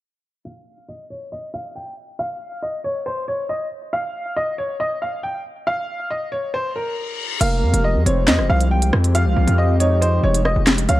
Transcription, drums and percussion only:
7.41 closed hi-hat, crash
7.74 closed hi-hat
8.06 closed hi-hat
8.28 snare, clap, closed hi-hat
8.39 cross-stick
8.61 closed hi-hat
8.82 closed hi-hat
8.93 cross-stick
9.04 closed hi-hat
9.15 closed hi-hat
9.48 closed hi-hat
9.80 closed hi-hat
10.02 closed hi-hat
10.34 closed hi-hat
10.45 cross-stick
10.67 snare, clap, closed hi-hat
10.78 closed hi-hat
10.89 closed hi-hat

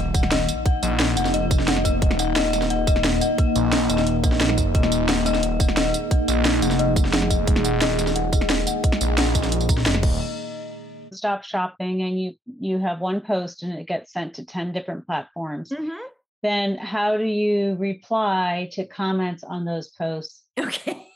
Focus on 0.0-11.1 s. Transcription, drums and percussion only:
0.14 kick, closed hi-hat, tambourine
0.23 snare
0.32 snare, closed hi-hat
0.49 closed hi-hat, tambourine
0.66 kick, closed hi-hat
0.83 closed hi-hat, tambourine
1.00 snare, closed hi-hat
1.08 closed hi-hat
1.17 closed hi-hat, tambourine
1.25 snare, tambourine
1.34 closed hi-hat
1.51 kick, closed hi-hat, tambourine
1.59 snare
1.68 snare, closed hi-hat
1.76 snare
1.85 kick, closed hi-hat, tambourine
2.02 kick, closed hi-hat
2.11 snare
2.19 closed hi-hat, tambourine
2.36 snare, closed hi-hat
2.45 closed hi-hat
2.53 snare, closed hi-hat, tambourine
2.62 snare, tambourine
2.70 closed hi-hat
2.87 kick, closed hi-hat, tambourine
2.96 snare
3.04 snare, closed hi-hat
3.21 closed hi-hat, tambourine
3.38 kick, closed hi-hat
3.56 closed hi-hat, tambourine
3.73 snare, closed hi-hat
3.81 closed hi-hat
3.90 closed hi-hat, tambourine
3.98 snare, tambourine
4.07 closed hi-hat
4.24 kick, closed hi-hat, tambourine
4.32 snare
4.41 snare, closed hi-hat
4.49 snare
4.58 kick, closed hi-hat, tambourine
4.75 kick, closed hi-hat
4.83 snare
4.92 closed hi-hat, tambourine
5.09 snare, closed hi-hat
5.17 closed hi-hat
5.26 snare, closed hi-hat, tambourine
5.34 snare, tambourine
5.43 closed hi-hat
5.60 kick, closed hi-hat, tambourine
5.69 snare
5.77 snare, closed hi-hat
5.94 closed hi-hat, tambourine
6.11 kick, closed hi-hat
6.28 closed hi-hat, tambourine
6.45 snare, closed hi-hat
6.54 closed hi-hat
6.62 closed hi-hat, tambourine
6.71 snare, tambourine
6.79 closed hi-hat
6.96 kick, closed hi-hat, tambourine
7.05 snare
7.14 snare, closed hi-hat
7.22 snare
7.30 kick, closed hi-hat, tambourine
7.47 kick, closed hi-hat
7.56 snare
7.65 closed hi-hat, tambourine
7.82 snare, closed hi-hat
7.90 closed hi-hat
7.99 snare, closed hi-hat, tambourine
8.07 snare, tambourine
8.16 closed hi-hat
8.33 kick, closed hi-hat, tambourine
8.41 snare
8.50 snare, closed hi-hat
8.67 closed hi-hat, tambourine
8.84 kick, closed hi-hat
8.92 snare
9.01 closed hi-hat, tambourine
9.18 snare, closed hi-hat
9.26 closed hi-hat
9.35 kick, closed hi-hat, tambourine
9.43 snare, closed hi-hat, tambourine
9.52 closed hi-hat
9.61 tambourine
9.69 kick, closed hi-hat, tambourine
9.78 snare
9.86 snare, closed hi-hat
9.95 snare
10.03 kick, crash

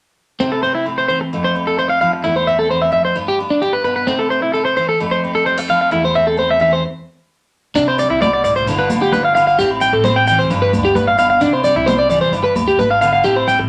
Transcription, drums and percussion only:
0.52 low agogo
0.86 low agogo
1.33 low agogo
1.55 low agogo
2.01 low agogo
2.37 low agogo
2.71 low agogo
3.16 low agogo
3.39 low agogo
3.86 low agogo
4.21 low agogo
4.55 low agogo
5.01 low agogo
5.24 low agogo
5.70 low agogo
6.04 low agogo
6.38 low agogo
7.76 muted conga, maracas
7.88 low agogo
7.99 muted conga, maracas
8.21 muted conga, high conga, low agogo, maracas
8.45 maracas
8.56 maracas
8.67 low agogo, maracas
8.90 muted conga, high conga, low agogo, maracas
9.12 high conga, maracas
9.36 low agogo, maracas
9.48 maracas
9.58 muted conga, maracas
9.71 low agogo
9.81 muted conga, maracas
10.04 muted conga, high conga, low agogo, maracas
10.27 maracas
10.40 maracas
10.50 low agogo, maracas
10.73 muted conga, high conga, low agogo, maracas
10.85 maracas
10.95 high conga, maracas
11.18 low agogo, maracas
11.30 maracas
11.41 muted conga, maracas
11.53 low agogo
11.64 muted conga, maracas
11.87 muted conga, high conga, low agogo, maracas
12.10 maracas
12.23 maracas
12.33 low agogo, maracas
12.56 high conga, low agogo, maracas
12.68 maracas
12.79 high conga, maracas
13.02 low agogo, maracas
13.14 maracas
13.25 muted conga, maracas
13.36 low agogo
13.47 muted conga, maracas

